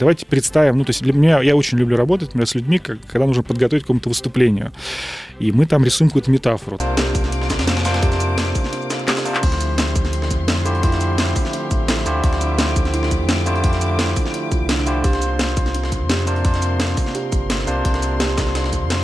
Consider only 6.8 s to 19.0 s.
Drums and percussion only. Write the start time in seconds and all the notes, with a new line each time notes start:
6.97 snare, closed hi-hat
7.06 shaker
7.15 kick, closed hi-hat, open hi-hat, shaker
7.24 snare, closed hi-hat
7.32 closed hi-hat
7.42 snare
7.50 kick, snare, closed hi-hat, shaker
7.59 snare, closed hi-hat
7.67 snare, closed hi-hat
7.77 snare, closed hi-hat
7.85 snare, closed hi-hat, open hi-hat, shaker
7.94 snare, closed hi-hat
8.03 kick, closed hi-hat
8.12 snare, closed hi-hat, shaker
8.20 closed hi-hat, shaker
8.38 snare, closed hi-hat
8.47 closed hi-hat, shaker
8.55 kick, closed hi-hat, open hi-hat, shaker
8.64 snare
8.73 closed hi-hat
8.82 shaker
8.90 snare, closed hi-hat, shaker
8.99 closed hi-hat
9.08 snare, clap, closed hi-hat
9.17 snare, closed hi-hat, shaker
9.25 open hi-hat, shaker
9.35 clap, closed hi-hat
9.43 kick, closed hi-hat, crash
9.52 snare, closed hi-hat
9.60 closed hi-hat, shaker
9.78 snare, closed hi-hat
9.87 shaker
9.95 kick, closed hi-hat, shaker
10.05 snare, closed hi-hat
10.13 closed hi-hat
10.22 snare
10.31 kick, closed hi-hat, shaker
10.48 snare, closed hi-hat
10.57 closed hi-hat
10.66 closed hi-hat, shaker
10.75 closed hi-hat
10.83 kick, closed hi-hat
10.92 snare, closed hi-hat, shaker
11.01 closed hi-hat, shaker
11.18 snare, closed hi-hat
11.27 shaker
11.36 kick, closed hi-hat, open hi-hat, shaker
11.45 snare
11.53 closed hi-hat
11.71 kick, closed hi-hat, shaker
11.88 snare, closed hi-hat
11.97 snare, shaker
12.06 closed hi-hat, shaker
12.24 kick, closed hi-hat
12.33 snare, closed hi-hat
12.41 closed hi-hat, shaker
12.59 snare, closed hi-hat
12.68 shaker
12.76 kick, closed hi-hat, shaker
12.85 snare, closed hi-hat
12.94 closed hi-hat
13.03 snare
13.11 kick, closed hi-hat, shaker
13.29 snare, closed hi-hat
13.38 closed hi-hat
13.46 closed hi-hat, shaker
13.56 closed hi-hat
13.64 kick, closed hi-hat
13.73 snare, closed hi-hat, shaker
13.81 closed hi-hat, shaker
13.99 snare, closed hi-hat
14.08 shaker
14.16 kick, closed hi-hat, open hi-hat, shaker
14.26 snare
14.34 closed hi-hat
14.52 kick, closed hi-hat, shaker
14.69 snare, closed hi-hat
14.78 snare, shaker
14.87 closed hi-hat, shaker
15.04 kick, closed hi-hat
15.13 snare, closed hi-hat
15.22 closed hi-hat, shaker
15.39 snare, closed hi-hat
15.48 shaker
15.57 kick, closed hi-hat, shaker
15.66 snare, closed hi-hat
15.74 closed hi-hat
15.84 snare
15.92 kick, closed hi-hat, shaker
16.09 snare, closed hi-hat
16.19 closed hi-hat
16.27 closed hi-hat, shaker
16.36 closed hi-hat
16.45 kick, closed hi-hat
16.54 snare, closed hi-hat, shaker
16.62 closed hi-hat, shaker
16.80 snare, closed hi-hat
16.89 shaker
16.97 kick, closed hi-hat, open hi-hat, shaker
17.06 snare
17.15 closed hi-hat
17.32 kick, closed hi-hat, shaker
17.50 snare, closed hi-hat
17.59 snare, shaker
17.67 closed hi-hat, shaker
17.85 kick, closed hi-hat
17.94 snare, closed hi-hat
18.02 closed hi-hat, shaker
18.20 snare, closed hi-hat
18.29 shaker
18.38 kick, snare, closed hi-hat, shaker
18.47 snare, closed hi-hat
18.55 snare, closed hi-hat
18.64 snare
18.73 kick, closed hi-hat, shaker
18.90 snare, closed hi-hat
18.99 closed hi-hat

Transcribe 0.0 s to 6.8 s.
давайте представим, ну, то есть для меня, я очень люблю работать, например, с людьми, когда нужно подготовить к какому-то выступлению. И мы там рисуем какую-то метафору,